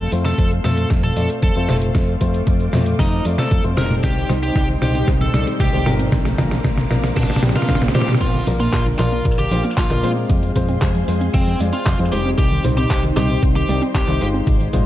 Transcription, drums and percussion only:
0.12 open hi-hat loud
0.25 snare soft
0.25 closed hi-hat soft
0.38 kick loud
0.38 closed hi-hat medium
0.51 closed hi-hat soft
0.64 snare medium
0.64 open hi-hat medium
0.64 high conga medium
0.77 closed hi-hat medium
0.90 kick loud
0.90 snare medium
0.90 closed hi-hat medium
1.03 closed hi-hat soft
1.03 high conga medium
1.16 open hi-hat loud
1.29 closed hi-hat medium
1.42 kick loud
1.42 closed hi-hat medium
1.56 closed hi-hat soft
1.69 snare medium
1.69 open hi-hat medium
1.69 high conga medium
1.82 closed hi-hat medium
1.95 kick loud
1.95 snare medium
1.95 closed hi-hat medium
2.21 kick medium
2.21 open hi-hat loud
2.34 closed hi-hat medium
2.47 kick loud
2.47 closed hi-hat medium
2.60 closed hi-hat soft
2.73 snare medium
2.73 open hi-hat medium
2.73 high conga medium
2.86 closed hi-hat medium
2.99 kick loud
2.99 snare medium
2.99 closed hi-hat medium
3.12 closed hi-hat soft
3.25 open hi-hat loud
3.38 snare medium
3.38 closed hi-hat medium
3.51 kick loud
3.51 closed hi-hat medium
3.64 closed hi-hat soft
3.77 snare medium
3.77 open hi-hat medium
3.91 closed hi-hat medium
3.91 high conga medium
4.03 kick loud
4.03 snare medium
4.03 closed hi-hat medium
4.29 snare medium
4.29 open hi-hat loud
4.43 closed hi-hat soft
4.56 kick loud
4.56 snare medium
4.56 closed hi-hat medium
4.69 closed hi-hat soft
4.82 snare medium
4.82 open hi-hat medium
4.82 high conga medium
4.95 closed hi-hat medium
5.08 kick loud
5.08 snare medium
5.08 closed hi-hat medium
5.21 closed hi-hat soft
5.21 high conga medium
5.34 snare medium
5.34 open hi-hat loud
5.47 closed hi-hat medium
5.60 kick loud
5.60 snare medium
5.60 closed hi-hat medium
5.73 closed hi-hat soft
5.86 snare medium
5.86 open hi-hat medium
5.86 high conga medium
5.99 closed hi-hat soft
6.12 kick loud
6.12 snare medium
6.12 closed hi-hat medium
6.25 snare medium
6.38 kick medium
6.38 snare loud
6.38 open hi-hat loud
6.51 snare medium
6.51 closed hi-hat soft
6.64 kick loud
6.64 snare loud
6.64 closed hi-hat medium
6.78 snare medium
6.78 closed hi-hat soft
6.91 snare medium
6.91 open hi-hat medium
6.91 high conga medium
7.04 snare medium
7.04 closed hi-hat medium
7.16 kick loud
7.16 snare loud
7.16 closed hi-hat medium
7.23 snare medium
7.30 snare medium
7.30 closed hi-hat soft
7.36 snare medium
7.43 snare loud
7.43 open hi-hat loud
7.49 snare medium
7.56 snare medium
7.56 closed hi-hat medium
7.62 snare medium
7.69 kick loud
7.69 snare loud
7.69 closed hi-hat medium
7.75 snare medium
7.82 snare medium
7.82 closed hi-hat soft
7.88 snare medium
7.95 snare loud
7.95 open hi-hat medium
8.01 snare loud
8.08 snare loud
8.08 closed hi-hat soft
8.08 high conga medium
8.14 snare loud
8.21 kick loud
8.21 closed hi-hat loud
8.21 crash loud
8.34 closed hi-hat soft
8.47 open hi-hat loud
8.47 high conga medium
8.60 closed hi-hat soft
8.73 kick loud
8.73 clap loud
8.73 closed hi-hat loud
8.86 closed hi-hat soft
8.99 clap medium
8.99 open hi-hat medium
8.99 high conga medium
9.12 closed hi-hat soft
9.25 kick loud
9.25 closed hi-hat loud
9.38 closed hi-hat soft
9.51 open hi-hat loud
9.64 closed hi-hat soft
9.77 kick loud
9.77 clap loud
9.77 closed hi-hat loud
9.90 clap soft
9.90 closed hi-hat soft
10.04 open hi-hat medium
10.30 kick loud
10.30 closed hi-hat medium
10.43 closed hi-hat soft
10.56 kick medium
10.56 open hi-hat loud
10.56 high conga medium
10.69 closed hi-hat soft
10.82 kick loud
10.82 clap loud
10.82 closed hi-hat medium
10.95 closed hi-hat soft
11.08 open hi-hat medium
11.21 closed hi-hat soft
11.34 kick loud
11.34 closed hi-hat medium
11.47 closed hi-hat soft
11.60 open hi-hat loud
11.73 closed hi-hat soft
11.86 kick loud
11.86 clap loud
11.86 closed hi-hat medium
11.99 closed hi-hat soft
12.12 open hi-hat medium
12.38 kick loud
12.38 closed hi-hat medium
12.52 closed hi-hat soft
12.64 open hi-hat loud
12.64 high conga medium
12.78 closed hi-hat soft
12.90 kick loud
12.90 clap loud
12.90 closed hi-hat loud
13.04 closed hi-hat soft
13.17 clap medium
13.17 open hi-hat medium
13.17 high conga medium
13.30 closed hi-hat soft
13.43 kick loud
13.43 closed hi-hat medium
13.56 closed hi-hat soft
13.69 open hi-hat loud
13.82 closed hi-hat soft
13.95 kick loud
13.95 clap loud
13.95 closed hi-hat medium
14.08 clap soft
14.08 closed hi-hat soft
14.21 open hi-hat medium
14.47 kick loud
14.47 closed hi-hat medium
14.60 closed hi-hat soft
14.73 kick medium
14.73 open hi-hat loud
14.73 high conga medium

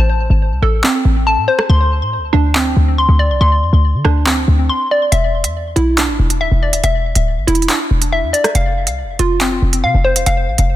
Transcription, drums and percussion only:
0.84 clap loud
1.59 cross-stick loud
2.55 clap loud
4.05 cross-stick medium
4.26 clap loud
5.12 closed hi-hat medium
5.44 closed hi-hat medium
5.76 closed hi-hat medium
5.98 clap loud
5.98 closed hi-hat medium
6.30 closed hi-hat medium
6.73 closed hi-hat medium
6.84 closed hi-hat medium
7.15 closed hi-hat medium
7.48 closed hi-hat medium
7.55 closed hi-hat medium
7.62 closed hi-hat soft
7.69 clap loud
7.69 closed hi-hat medium
8.02 closed hi-hat medium
8.34 closed hi-hat medium
8.44 cross-stick loud
8.44 closed hi-hat medium
8.55 closed hi-hat medium
8.87 closed hi-hat medium
9.19 closed hi-hat medium
9.41 clap loud
9.41 closed hi-hat medium
9.73 closed hi-hat medium
10.16 closed hi-hat medium
10.26 closed hi-hat medium
10.58 closed hi-hat medium

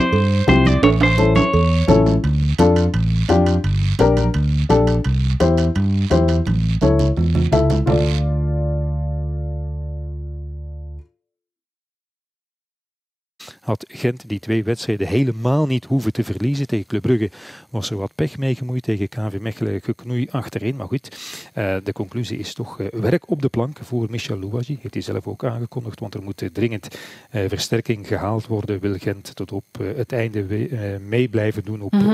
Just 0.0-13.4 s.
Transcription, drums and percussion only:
0.13 cowbell medium
0.13 high conga soft
0.13 long guiro medium
0.48 cowbell medium
0.48 high conga medium
0.48 low timbale medium
0.48 short guiro medium
0.65 high conga medium
0.65 short guiro medium
0.83 cowbell loud
0.83 high timbale medium
0.83 long guiro medium
1.00 high conga soft
1.00 high timbale loud
1.18 cowbell medium
1.18 high conga medium
1.18 short guiro medium
1.35 high conga medium
1.35 high timbale medium
1.35 short guiro medium
1.53 cowbell medium
1.53 high conga soft
1.53 long guiro medium
1.88 cowbell medium
1.88 high conga medium
1.88 low conga medium
1.88 low timbale medium
1.88 short guiro medium
2.06 low timbale medium
2.06 short guiro medium
2.24 high timbale medium
2.24 long guiro medium
2.42 high conga soft
2.59 high conga medium
2.59 high timbale medium
2.59 short guiro medium
2.76 high timbale medium
2.76 short guiro medium
2.94 high conga soft
2.94 high timbale medium
2.94 long guiro medium
3.29 high conga medium
3.29 high timbale medium
3.29 short guiro medium
3.46 high timbale medium
3.46 short guiro medium
3.64 high timbale medium
3.64 long guiro medium
3.82 high conga soft
3.99 high conga medium
3.99 high timbale medium
3.99 short guiro medium
4.17 high conga medium
4.17 high timbale medium
4.17 short guiro medium
4.34 high conga soft
4.34 high timbale medium
4.34 long guiro medium
4.70 high conga medium
4.70 high timbale medium
4.70 short guiro medium
4.87 high timbale medium
4.87 short guiro medium
5.04 high timbale medium
5.04 long guiro medium
5.23 high conga soft
5.40 high conga medium
5.40 high timbale medium
5.40 short guiro medium
5.58 high timbale medium
5.58 short guiro medium
5.75 high conga soft
5.75 high timbale medium
5.75 long guiro medium
6.11 high conga medium
6.11 high timbale medium
6.11 low timbale medium
6.11 short guiro medium
6.28 high timbale medium
6.28 short guiro medium
6.46 high conga medium
6.46 high timbale medium
6.46 long guiro medium
6.81 high conga medium
6.81 high timbale medium
6.81 short guiro medium
6.99 low conga medium
6.99 short guiro medium
7.17 low timbale medium
7.17 long guiro medium
7.35 low conga medium
7.35 low timbale medium
7.52 low conga medium
7.52 low timbale medium
7.52 short guiro medium
7.70 low conga medium
7.70 low timbale medium
7.70 short guiro medium
7.87 low conga medium
7.87 low timbale medium
7.87 long guiro medium

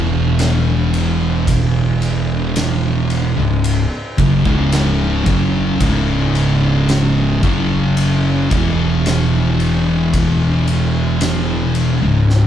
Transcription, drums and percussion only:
0.39 snare loud
0.39 ride medium
0.94 ride medium
1.47 kick loud
1.47 ride medium
2.02 ride medium
2.56 snare loud
2.56 ride medium
3.10 ride medium
3.64 ride medium
4.18 kick loud
4.18 ride medium
4.45 kick loud
4.72 snare loud
4.72 ride medium
5.26 kick loud
5.26 ride medium
5.80 kick loud
5.80 ride medium
6.35 ride medium
6.89 snare loud
6.89 ride medium
7.43 kick loud
7.43 ride medium
7.97 ride medium
8.51 kick loud
8.51 ride medium
9.06 snare loud
9.06 ride medium
9.60 ride medium
10.14 kick loud
10.14 ride medium
10.68 ride medium
11.21 snare loud
11.21 ride loud
11.75 ride medium
12.30 snare medium

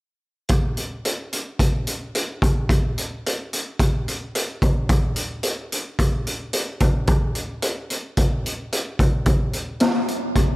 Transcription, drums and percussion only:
0.49 kick medium
0.49 closed hi-hat medium
0.77 closed hi-hat medium
1.05 closed hi-hat medium
1.33 closed hi-hat medium
1.59 kick medium
1.59 closed hi-hat medium
1.87 closed hi-hat medium
2.15 closed hi-hat medium
2.42 kick medium
2.42 closed hi-hat medium
2.69 kick medium
2.69 closed hi-hat medium
2.98 closed hi-hat medium
3.26 closed hi-hat medium
3.53 closed hi-hat medium
3.79 kick medium
3.79 closed hi-hat medium
4.08 closed hi-hat soft
4.35 closed hi-hat medium
4.62 kick medium
4.62 closed hi-hat medium
4.89 kick medium
4.89 closed hi-hat medium
5.16 closed hi-hat medium
5.43 closed hi-hat medium
5.72 closed hi-hat medium
5.99 kick medium
5.99 closed hi-hat medium
6.27 closed hi-hat medium
6.53 closed hi-hat medium
6.80 kick medium
6.80 closed hi-hat medium
7.07 kick medium
7.07 closed hi-hat medium
7.35 closed hi-hat medium
7.62 closed hi-hat medium
7.90 closed hi-hat medium
8.17 kick medium
8.17 closed hi-hat medium
8.46 closed hi-hat medium
8.72 closed hi-hat medium
8.99 kick medium
8.99 closed hi-hat medium
9.26 kick medium
9.26 closed hi-hat medium
9.53 closed hi-hat medium
9.80 snare medium
9.80 closed hi-hat medium
10.08 closed hi-hat medium
10.36 kick medium
10.36 closed hi-hat medium

